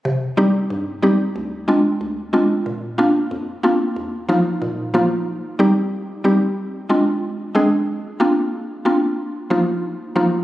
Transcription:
\new Staff \with { instrumentName = "Synth pluck" } { \time 4/4 \key c \minor \tempo 4 = 92 << { r8 <g c' ees' g'>8 r8 <g c' ees' g'>8 r8 <aes c' d' f'>8 r8 <aes c' d' f'>8 | r8 <bes c' d' f'>8 r8 <bes c' d' f'>8 r8 <f bes ees' f'>8 r8 <f bes ees' f'>8 | r8 <g c' ees' g'>8 r8 <g c' ees' g'>8 r8 <aes c' d' f'>8 r8 <aes c' d' aes'>8 | r8 <bes c' d' f'>8 r8 <bes c' d' f'>8 r8 <f bes ees' f'>8 r8 <f bes ees' f'>8 | } \\ { c4 g,4 d,4 d,4 | bes,4 f,4 ees,4 bes,4 | r1 | r1 | } >> }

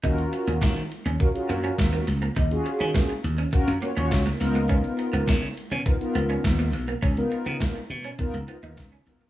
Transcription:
<<
  \new Staff \with { instrumentName = "Analog polysynth" } { \time 4/4 \key ees \minor \tempo 4 = 103 <des' f' ges' bes'>4~ <des' f' ges' bes'>16 r8. <des' f' ges' bes'>16 <des' f' ges' aes' bes'>4~ <des' f' ges' aes' bes'>16 r8 | r16 <des' f' ges' aes'>4 r8. <des' f' ges' bes'>16 r16 <des' f' ges' des''>16 <des' f' ges' des''>8 r16 <ces' ees' f' bes'>8~ | <ces' ees' f' bes'>4 r4 <ces' ees' f' bes'>16 <ces' ees' f' bes'>4~ <ces' ees' f' bes'>16 r8 | r16 <ces' ees' f' bes'>4 r8. <ces' ees' f' bes'>16 r16 <ces' ees' f' bes'>16 <ces' ees' f' bes'>8 r16 <ces' ees' f' bes'>16 r16 | }
  \new Staff \with { instrumentName = "Clean electric guitar" } { \time 4/4 \key ees \minor ees'16 r8 des'16 bes16 r8 des'16 r8 bes16 des'16 r16 bes16 r16 bes16 | ees'16 r8 des'16 bes16 r8 des'16 r8 bes16 des'16 r16 bes16 r16 bes16 | des'16 r8 ces'16 bes16 r8 des'16 r8 ces'16 des'16 r16 bes16 r16 bes16 | des'16 r8 ces'16 bes16 r8 des'16 r8 ces'16 ees'16 r16 des'16 r16 bes16 | }
  \new Staff \with { instrumentName = "Slap bass" } { \clef bass \time 4/4 \key ees \minor ees,8 r16 ees,16 ees8 r16 ees,16 r8 ges,8 ees,8 des,8 | ees,8 r16 ees16 r8 ees,8 r16 ges,16 r16 ees,16 des,8 des,8~ | des,8 r16 des,16 des8 r16 ces16 r8 des,8 ees,8 ces,8 | des,8 r16 des16 r8 ces8 r16 des,16 r16 ees,16 des,8 ces,8 | }
  \new DrumStaff \with { instrumentName = "Drums" } \drummode { \time 4/4 <hh bd>16 hh16 hh16 hh16 <hh bd sn>16 hh16 hh16 hh16 <hh bd>16 hh16 hh16 hh16 <hh bd sn>16 hh16 hho16 hh16 | <hh bd>16 hh16 hh16 hh16 <hh bd sn>16 hh16 hh16 hh16 <hh bd>16 hh16 hh16 hh16 <hh bd sn>16 hh16 hho16 hh16 | <hh bd>16 hh16 hh16 hh16 <hh bd sn>16 hh16 hh16 hh16 <hh bd>16 hh16 hh16 hh16 <hh bd sn>16 hh16 hho16 hh16 | <hh bd>16 hh16 hh16 hh16 <hh bd sn>16 hh16 hh16 hh16 <hh bd>16 hh16 hh16 hh16 <hh bd sn>16 hh16 hho16 hh16 | }
>>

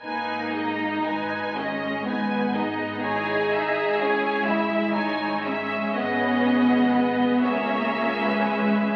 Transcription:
<<
  \new Staff \with { instrumentName = "Violin section" } { \time 6/8 \key gis \minor \tempo 4. = 40 gis''8 dis''8 gis''8 dis''8 gis''8 dis''8 | gis''8 e''8 gis''8 e''8 gis''8 e''8 | dis''4. e''4. | }
  \new Staff \with { instrumentName = "Viola section" } { \time 6/8 \key gis \minor << { b'8 gis'8 b'8 gis'8 b'8 gis'8 | cis''8 e''8 cis''8 e''8 cis''8 e''8 | b'4. cis''8. b'8. | } \\ { dis'8 gis'8 dis'8 gis'8 dis'8 gis'8 | e'8 gis'8 e'8 gis'8 e'8 gis'8 | gis'4. gis'4. | } >> }
  \new Staff \with { instrumentName = "Violin section" } { \time 6/8 \key gis \minor dis'4. cis'8 b8 dis'8 | gis'4. e'8 dis'8 cis'8 | b4. cis'4. | }
  \new Staff \with { instrumentName = "Cello section" } { \time 6/8 \key gis \minor ais4 gis4. b8 | dis'4 cis'8 gis4. | cis'4 b8 ais4 gis8 | }
  \new Staff \with { instrumentName = "Double bass section" } { \clef bass \time 6/8 \key gis \minor gis,,2.~ | gis,,2. | gis,,4. cis,4. | }
>>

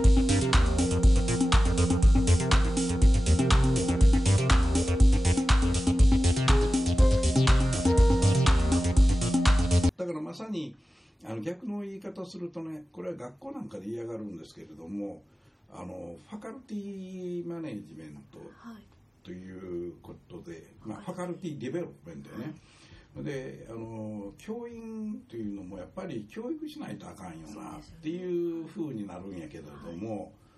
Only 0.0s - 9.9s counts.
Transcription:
<<
  \new Staff \with { instrumentName = "Soft synth lead" } { \time 4/4 \key c \phrygian \tempo 4 = 121 r1 | r1 | r1 | r4 aes'16 r8. c''16 c''16 r4 r16 bes'16~ |
bes'8. r2. r16 | }
  \new Staff \with { instrumentName = "Ambient pad" } { \time 4/4 \key c \phrygian << { bes'1~ | bes'1~ | bes'1 | ees''1~ |
ees''1 | } \\ { <f c'>1~ | <f c'>1~ | <f c'>1~ | <f c'>1~ |
<f c'>1 | } >> }
  \new Staff \with { instrumentName = "Acid bass" } { \clef bass \time 4/4 \key c \phrygian f,16 g,16 g,16 c16 ees,8 f,16 f,16 r16 g,16 bes,16 r8 f,16 f,16 f,16 | f,16 g,16 f,16 c16 r16 aes,16 r16 f,16 f,16 g,16 ees,16 c16 c8 f,16 f,16 | f,16 g,16 g,16 c16 ees,8 f,16 f,16 r16 g,16 f,16 r8 f,16 f,16 f,16 | f,16 g,16 f,16 c16 c16 aes,16 r16 f,16 f,16 g,16 ees,16 c16 c8 f,16 f,16 |
f,16 g,16 g,16 c16 ees,8 f,16 f,16 r16 g,16 bes,16 r8 f,16 f,16 f,16 | }
  \new DrumStaff \with { instrumentName = "Drums" } \drummode { \time 4/4 <bd cymr>16 cgho16 hho16 hh16 <hc cgho bd cymr>16 hh16 <cgho hho>16 hh16 <cgho bd cymr>16 hh16 hho16 <cgho hh>16 <hc bd cymr>16 <cgho hh>16 hho16 <cgho hh>16 | <bd cymr>16 cgho16 hho16 hh16 <hc cgho bd cymr>16 hh16 <cgho hho>16 hh16 <cgho bd cymr>16 hh16 hho16 <cgho hh>16 <hc bd cymr>16 <cgho hh>16 hho16 <cgho hh>16 | <bd cymr>16 <cgho hh>16 hho16 hh16 <hc cgho bd cymr>16 hh16 <cgho hho>16 hh16 <cgho bd cymr>16 hh16 hho16 <cgho hh>16 <hc bd cymr>16 <cgho hh>16 hho16 <cgho hh>16 | <bd cymr>16 cgho16 hho16 hh16 <hc cgho bd cymr>16 hh16 <cgho hho>16 hh16 <cgho bd cymr>16 hh16 hho16 <cgho hh>16 <hc bd cymr>16 <cgho hh>16 hho16 <cgho hh>16 |
<bd cymr>16 cgho16 hho16 hh16 <hc cgho bd cymr>16 hh16 <cgho hho>16 hh16 <cgho bd cymr>16 hh16 hho16 <cgho hh>16 <hc bd cymr>16 <cgho hh>16 hho16 <cgho hh>16 | }
>>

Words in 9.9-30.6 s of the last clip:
だからまさにあの逆の言い方をするとねこれは学校なんかで嫌がるんですけれども あの faculty management はい。ということで、まあ、はい。faculty development よね、であの教員というのもやっぱり教育しないとあかんよなっていうふうになるんやけれども、